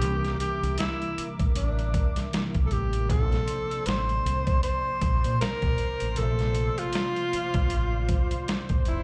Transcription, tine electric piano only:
0.00 C3 E3 G3
0.05 A#3 C#4
0.13 D4
2.32 C3 E3 G3 A#3
2.36 E4
3.07 C3 F3
3.11 A#3 C4
3.15 C4
3.22 D4
6.14 C3 F3
6.19 A3 A#3
6.23 E5

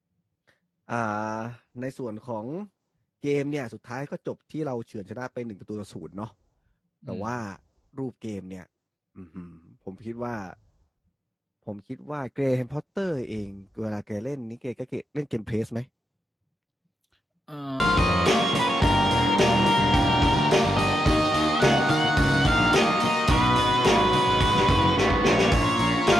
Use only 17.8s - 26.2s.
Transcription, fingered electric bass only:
Already playing: G#1
17.97 F2
18.82 G1
19.10 E1
19.38 E1
19.79 E1
20.35 D2
20.64 G1
21.06 D#2
21.34 D#2
21.62 C#2
21.90 D#3
22.17 C#2
22.45 A#1
23.28 B1
23.57 G#1
23.85 G#1
24.27 G#1
24.68 F#1
24.97 G#1
25.24 A#1
25.52 A#1
25.79 A#1
26.08 G#1

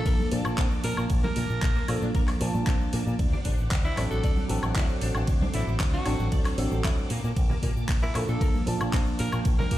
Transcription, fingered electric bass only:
0.06 A#1
0.32 A#2
0.46 A#2
0.58 A#1
0.84 A#2
0.98 A#2
1.10 A#1
1.36 A#2
1.50 A#2
1.62 A#1
1.89 A#2
2.02 A#2
2.15 A#1
2.41 A#2
2.55 A#2
2.67 A#1
2.93 A#2
3.07 A#2
3.19 D2
3.45 A1
3.59 A1
3.72 D2
3.97 A1
4.11 A1
4.23 D2
4.49 A1
4.63 A1
4.76 D2
5.02 A1
5.15 A1
5.28 D2
5.54 A1
5.67 A1
5.80 D2
6.06 A1
6.19 A1
6.32 D2
6.58 A1
6.71 A1
6.84 D2
7.11 A#2
7.24 A#2
7.37 A#1
7.63 A#2
7.76 A#2
7.89 A#1
8.15 A#2
8.28 A#2
8.41 A#1
8.67 A#2
8.81 A#2
8.93 A#1
9.20 A#2
9.33 A#2
9.45 A#1
9.71 A#2

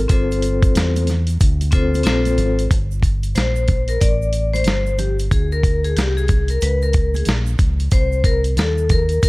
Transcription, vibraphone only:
0.08 C4 F4 A4 C5
1.71 C4 F4 A4 C5
2.04 C4 F4 A4 C5
3.35 C5
3.89 A#4
4.01 D5
4.54 C5
4.99 G4
5.32 G#4
5.52 A#4
5.84 G#4
5.96 G4
6.17 G#4
6.50 A#4
6.63 B4
6.83 A#4
7.15 G#4
7.92 C5
8.25 A#4
8.58 A4
8.92 A#4
9.24 A#4

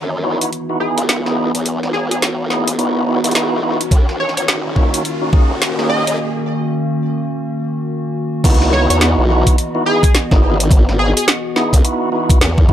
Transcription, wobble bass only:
Already playing: F#2
0.98 C#2
1.54 E2
1.83 G#1
2.68 C#2
2.79 G#1
3.24 C#2
3.91 D#2
4.37 G#1
5.50 D#2
6.07 F#2
8.44 C#2
8.90 E2
9.18 B1
10.32 G#1
11.73 C#2
12.41 E2

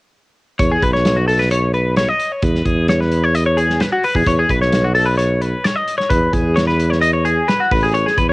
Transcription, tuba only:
0.59 E2
0.83 B1
2.43 E2
2.65 E2
4.15 E2
4.26 E2
4.49 B1
6.10 E2
6.34 E2
7.71 A1
8.18 E2

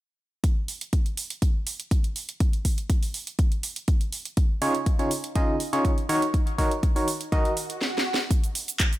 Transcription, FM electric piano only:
4.62 C#3 D#4 F4 G#4 C#5
4.99 C#3 D#4 F4 G#4 C#5
5.36 C#3 D#4 F4 G#4 D#5
5.73 C#3 D#4 F4 G#4 C#5
6.09 D#3 D#4 F#4 A#4 C#5
6.58 D#3 D#4 F#4 A#4 C#5
6.96 D#3 D#4 F#4 A#4 C#5
7.32 D#3 D#4 F#4 A#4 D#5

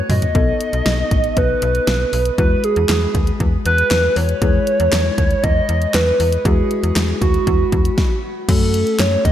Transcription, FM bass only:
0.09 F#2
0.35 B1
0.73 B1
0.86 B1
1.11 A1
1.37 B1
1.62 B1
1.87 B1
2.13 B1
2.38 E2
2.77 E2
2.89 E2
3.15 D#2
3.40 E2
3.66 E2
3.91 E2
4.16 E2
4.42 E2
4.80 E2
4.93 E2
5.18 D#2
5.44 E2
5.69 E2
5.94 E2
6.20 E2
6.45 E2
6.83 E2
6.96 E2
7.22 D#2
7.47 E2
7.72 E2
8.49 F#2
8.99 F#2
9.25 C#2

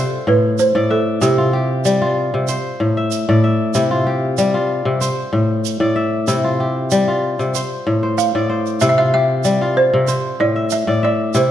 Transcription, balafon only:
Already playing: A4
0.28 B4
0.59 C5
0.91 A4
1.22 G4
8.18 F5
8.81 E5
8.89 E5
8.98 E5
9.14 E5
9.77 C5
10.41 D5
10.72 E5
11.05 D5
11.37 C5

